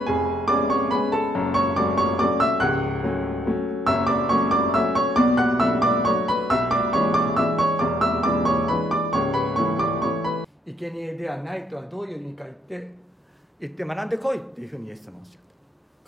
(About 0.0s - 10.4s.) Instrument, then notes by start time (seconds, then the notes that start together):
upright piano
0.06 F1 F2 G#4 G#5
0.48 G#3 B3 C#4 D5 D6
0.70 C#5 C#6
0.91 G#3 B3 C#4 B4 B5
1.12 A4 A5
1.35 F#1 F#2
1.54 C#5 C#6
1.76 F#3 A3 C#4 D5 D6
1.98 C#5 C#6
2.19 F#3 A3 C#4 D5 D6
2.40 E5 E6
2.60 C#1 C#2 F#5 F#6
3.04 F#3 A3 C#4
3.47 F#3 A3 C#4
3.86 F#1 F#2 E5 E6
4.07 D5 D6
4.29 F#3 A3 C#4 C#5 C#6
4.51 D5 D6
4.74 F#3 A3 C#4 E5 E6
4.95 C#5 C#6
5.16 B1 B2 D5 D6
5.37 F#5 F#6
5.60 F#3 A3 D4 E5 E6
5.82 D5 D6
6.05 F#3 A3 D4 C#5 C#6
6.28 B4 B5
6.50 B1 B2 E5 E6
6.71 D5 D6
6.93 E3 G#3 D4 C#5 C#6
7.14 D5 D6
7.36 E3 G#3 D4 E5 E6
7.58 C#5 C#6
7.79 E1 E2 D5 D6
8.01 E5 E6
8.23 E3 G#3 D4 D5 D6
8.45 C#5 C#6
8.68 E3 G#3 D4 B4 B5
8.91 D5 D6
9.13 C#1 C#2 C#5 C#6
9.34 B4 B5
9.56 E3 A3 E4 C#5 C#6
9.79 D5 D6
10.02 E3 A3 E4 C#5 C#6
10.24 B4 B5